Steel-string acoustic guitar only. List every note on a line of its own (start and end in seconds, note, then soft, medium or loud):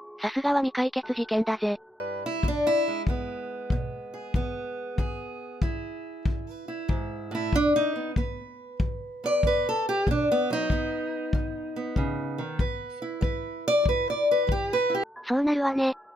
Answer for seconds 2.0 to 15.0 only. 2.00 2.23 G2 medium
2.00 2.44 G3 soft
2.00 2.26 E4 soft
2.00 2.24 B4 medium
2.26 2.46 E4 medium
2.44 3.04 E2 medium
2.44 2.68 D4 medium
2.67 3.02 E4 loud
2.88 4.98 G#3 soft
3.08 3.68 E3 medium
3.08 4.36 B3 soft
3.72 4.31 B2 medium
4.14 4.97 G#4 soft
4.35 4.95 E3 medium
4.35 5.62 B3 soft
4.99 5.58 E2 medium
4.99 6.50 G#4 soft
5.62 6.22 G#3 medium
5.62 6.67 E4 soft
6.26 6.86 E2 medium
6.50 7.34 B4 loud
6.68 7.34 E4 soft
6.88 7.31 G#2 medium
7.31 7.53 A2 medium
7.31 7.55 E4 medium
7.54 8.13 B2 medium
7.54 7.75 D4 loud
7.76 8.11 D#4 loud
7.96 8.17 B3 soft
8.17 8.76 B3 medium
8.17 9.25 B4 medium
8.80 9.39 F#3 medium
9.24 9.44 B3 soft
9.24 9.46 D5 loud
9.44 10.03 B3 medium
9.44 9.67 B4 medium
9.69 9.88 A4 loud
9.89 10.09 G4 loud
10.07 10.67 B2 medium
10.07 10.30 D4 medium
10.32 10.51 B3 loud
10.50 10.70 F#3 soft
10.50 12.41 D#4 loud
10.72 11.30 F#3 medium
10.72 11.76 B3 soft
11.35 11.93 F#2 medium
11.76 13.01 B3 soft
11.97 12.39 C#3 medium
12.38 12.60 D#3 medium
12.60 13.19 E2 medium
12.60 13.22 B4 medium
13.02 14.89 E4 soft
13.21 13.81 G#3 medium
13.21 13.67 B4 soft
13.68 13.88 D5 loud
13.84 14.44 E2 medium
13.89 14.09 B4 medium
14.10 14.30 D5 medium
14.31 14.51 B4 medium
14.47 15.04 G#3 medium
14.52 14.72 G4 loud
14.73 14.93 B4 loud
14.90 15.04 E4 soft
14.95 15.04 G4 medium